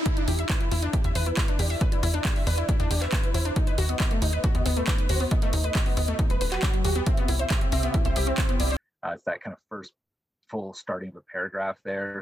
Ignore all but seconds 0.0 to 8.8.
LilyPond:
<<
  \new Staff \with { instrumentName = "Supersaw synth" } { \time 4/4 \key e \minor \tempo 4 = 137 e''8 r16 e''8 r16 e''8 r16 e''8 b'8 r16 d''8 | d''8 r16 d''8 r16 d''8 r16 d''8 b'8 r16 c''8 | dis''8 r16 dis''8 r16 dis''8 r16 dis''8 b'8 r16 c''8 | dis''8 r16 dis''8 r16 dis''8 r16 b'8 fis'8 r16 g'8 |
e''8 r16 e''8 r16 e''8 r16 e''8 c''8 r16 d''8 | }
  \new Staff \with { instrumentName = "Synth pluck" } { \time 4/4 \key e \minor e'16 d'16 g'16 e''16 b'16 e'16 e'16 d'16 g'16 e''16 b'16 e'16 e'16 d'16 g'16 e''16 | b'16 e'16 e'16 d'16 g'16 e''16 b'16 e'16 e'16 d'16 g'16 e''16 b'16 e'16 e'16 d'16 | dis'16 b'16 fis'16 b16 b16 a16 dis'16 b'16 fis'16 b16 b16 a16 dis'16 b'16 fis'16 b16 | b16 a16 dis'16 b'16 fis'16 b16 b16 a16 r16 b'16 b'16 b'16 fis16 fis16 fis'16 b16 |
c'16 b16 e'16 c''16 g'16 c'16 c'16 b16 e'16 c''16 g'16 c'16 c'16 b16 e'16 c''16 | }
  \new Staff \with { instrumentName = "Analog synth pad" } { \time 4/4 \key e \minor r1 | r1 | r1 | r1 |
<c c' e' g'>1 | }
  \new Staff \with { instrumentName = "Analog synth bass" } { \clef bass \time 4/4 \key e \minor r8 e,8 r8 e,8 r16 e,16 e,8 r8 e,8 | r8 e,8 r8 e,8 r16 e,16 e,8 r8 e,8 | r8 dis,8 r8 dis,8 r16 dis,16 dis,8 r8 dis,8 | r8 dis,8 r8 dis,8 r16 dis,,16 dis,,8 r8 dis,8 |
r8 c,8 r8 c,8 r16 c,16 c,8 r8 c,8 | }
  \new DrumStaff \with { instrumentName = "Drums" } \drummode { \time 4/4 <hh bd>16 hh16 hho16 hh16 <hc hh bd>16 hh16 hho16 hh16 <hh bd>16 hh16 hho16 hh16 <hc hh bd>16 hh16 hho16 hho16 | <hh bd>16 hh16 hho16 hh16 <hc hh bd>16 hho16 hho16 hh16 <hh bd>16 hh16 hho16 <hc hh>16 <hc hh bd>16 hh16 hho16 hh16 | <hh bd>16 hh16 hho16 hh16 <hc hh bd>16 hh16 hho16 hh16 <hh bd>16 hh16 hho16 hh16 <hc hh bd>16 hh16 hho16 hho16 | <hh bd>16 hh16 hho16 hh16 <hc hh bd>16 hho16 hho16 hh16 <hh bd>16 hh16 hho16 <hc hh>16 <hc hh bd>16 hh16 hho16 hh16 |
<hh bd>16 hh16 hho16 hh16 <hc hh bd>16 hh16 hho16 hh16 <hh bd>16 hh16 hho16 hh16 <hc hh bd>16 hh16 hho16 hho16 | }
>>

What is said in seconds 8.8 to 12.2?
uh, it's that kind of first full starting of a paragraph there.